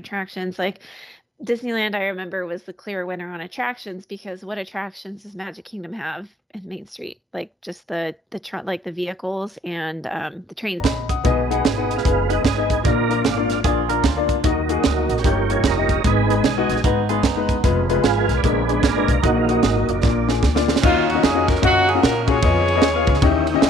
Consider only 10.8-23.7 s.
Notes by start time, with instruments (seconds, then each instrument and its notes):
10.84 upright bass A#1, grand piano D#5 B5, kick, snare, closed hi-hat
11.09 grand piano F#5 D#6, kick, closed hi-hat
11.24 upright bass B1, grand piano B2 B3 D#4 G#4 D#5, tonewheel organ G#3 B3 D#4, kick, closed hi-hat
11.50 grand piano B3 D#4 G#4 F#5, closed hi-hat
11.64 upright bass G#1, tonewheel organ G#3 B3 D#4, snare, closed hi-hat
11.77 grand piano B3 D#4 G#4 F#5
11.91 closed hi-hat
11.97 tonewheel organ G#3 B3 F4, snare
12.04 upright bass F#1, grand piano B3 D#4 G#4 B4, kick, closed hi-hat
12.29 tonewheel organ G#3 B3 D#4 F#4, grand piano B3 D#4 G#4 D#5, closed hi-hat
12.45 upright bass G#1, tonewheel organ B3 D#4 G#4, kick, snare, closed hi-hat
12.57 grand piano B3 D#4 G#4 D#5
12.70 kick, closed hi-hat
12.83 upright bass A#1, grand piano A#2 A#3 D4 F4 D5, tonewheel organ F3 A#3 D4 F4 A#4, kick, closed hi-hat
13.09 grand piano A#3 D4 F4 A#4, closed hi-hat
13.25 upright bass G#1, snare, closed hi-hat
13.36 grand piano A#3 D4 F4 D5
13.50 snare, closed hi-hat
13.64 upright bass A#1, grand piano A#3 D4 F4 D5, clean electric guitar F4 G#4, kick, closed hi-hat
13.89 grand piano A#3 D4 F4 D5, clean electric guitar A#4, closed hi-hat
14.03 upright bass D2, clean electric guitar D4 F4, kick, snare, closed hi-hat
14.17 grand piano A#3 D4 F4 D5
14.29 kick, closed hi-hat
14.43 upright bass D#2, grand piano D#3 A#3 D#4 F#4 D#5, tonewheel organ F#3 A#3 D#4, kick, closed hi-hat
14.69 grand piano A#3 D#4 F#4 G#4, closed hi-hat
14.84 upright bass D2, tonewheel organ F#3 A#3 D#4, snare, closed hi-hat
14.96 grand piano A#3 D#4 F#4 D#5
15.09 upright bass A#1, closed hi-hat
15.17 tonewheel organ A#3 C#4 G4, snare
15.24 upright bass G1, grand piano G2 A#3 D#4 G4 C#5, tonewheel organ F3 G3 C#4, kick, closed hi-hat
15.49 grand piano A#3 D#4 G4 C#5, tonewheel organ G#4, closed hi-hat
15.64 upright bass F1, tonewheel organ C#4 D#4 A#4, kick, snare, closed hi-hat
15.76 grand piano A#3 D#4 G4 D#5
15.89 kick, closed hi-hat
16.04 upright bass G#1, grand piano G#2 G#3 B3 D#4 B4, tonewheel organ D#3 G#3 B3 D#4 G#4 B4, kick, closed hi-hat
16.29 grand piano G#3 B3 D#4 B4, closed hi-hat
16.44 upright bass B1, snare, closed hi-hat
16.56 grand piano G#3 B3 D#4 F#4
16.69 upright bass A#1, snare, closed hi-hat
16.76 snare
16.84 upright bass G#1, grand piano G#3 B3 D#4 B4, clean electric guitar D#4 F#4, kick, closed hi-hat
17.09 grand piano G#3 B3 D#4 B4, clean electric guitar F4 G#4, closed hi-hat
17.23 upright bass F#1, clean electric guitar B3 D#4, kick, snare, closed hi-hat
17.36 grand piano G#3 B3 D#4 B4
17.49 kick, closed hi-hat
17.64 upright bass F1, tonewheel organ F3 G#3 B3, grand piano G#3 B3 F4 B4, kick, closed hi-hat
17.89 grand piano G#3 B3 F4 B4, closed hi-hat
18.04 upright bass G#1, tonewheel organ B3 F4 G#4, snare, closed hi-hat
18.16 grand piano G#3 B3 F4 A#4
18.29 upright bass B1, snare, closed hi-hat
18.37 tonewheel organ D4 G#4 B4
18.44 upright bass A#1, grand piano A#2 G#3 B3 D4 A#4, tonewheel organ D3 G#3 B3, kick, closed hi-hat
18.69 grand piano G#3 B3 D4 B4, closed hi-hat
18.83 upright bass G#1, tonewheel organ D4 F4 A#4, kick, snare, closed hi-hat
18.96 grand piano G#3 B3 D4 A#4
19.08 upright bass B1, kick, closed hi-hat
19.22 upright bass A#1, grand piano A#2 A#3 D#4 F#4 D#5, tonewheel organ D#3 F#3 A#3 D#4 F#4, kick, closed hi-hat
19.41 tonewheel organ F4
19.48 tonewheel organ F#3 A#3 D#4, grand piano A#3 D#4 F#4 F#5, closed hi-hat
19.63 upright bass G#1, snare, closed hi-hat
19.76 grand piano A#3 D#4 F#4 D#5
19.89 upright bass F#1, tonewheel organ F3 A#3 D4, closed hi-hat
20.01 upright bass A#1, grand piano A#2 A#3 D4 F4 D5, tonewheel organ D3 F3 A#3, kick, snare
20.27 grand piano A#3 D4 F4 G#4, snare
20.43 upright bass D2, kick, snare
20.55 grand piano A#3 D4 F4 D5, snare
20.68 snare
20.76 snare
20.82 upright bass D#2, grand piano D#3 C#4 F4 F#4 D#5, saxophone section A#3 C#4 F4, tonewheel organ C#4 D#4 F4 F#4, kick, crash
21.09 saxophone section F#4, ride
21.14 grand piano C#4 F4 F#4 D#5
21.23 upright bass F2, saxophone section G#4, snare, ride
21.34 grand piano C#4 F4 F#4 D#5
21.48 saxophone section A#4, kick, snare, ride
21.56 snare
21.62 upright bass F#2, saxophone section A#3 C#4 F#4, grand piano C#4 F4 F#4 D#5, kick, ride
21.89 saxophone section G#4, ride
21.95 grand piano C#4 F4 F#4 F#5
22.03 upright bass A#2, saxophone section A#4, snare, ride
22.27 grand piano C#4 F4 F#4 G#4, saxophone section G#4 C#5, kick, ride
22.42 upright bass F2, tonewheel organ F3 B3 D#4 G#4, grand piano B3 F4 G#4 D#5, kick, ride
22.68 ride
22.75 grand piano B3 F4 G#4 D#5
22.82 upright bass D#2, snare, ride
22.95 grand piano B3 F4 G#4 F5
23.07 upright bass C#2, kick, ride
23.14 snare
23.22 upright bass D#2, grand piano D#3 C#4 E4 G4 D#5, tonewheel organ C#4 D#4 E4 F#4, kick, ride
23.28 tonewheel organ G4
23.47 ride
23.54 grand piano C#4 E4 G4 D#5
23.62 upright bass E2, snare, ride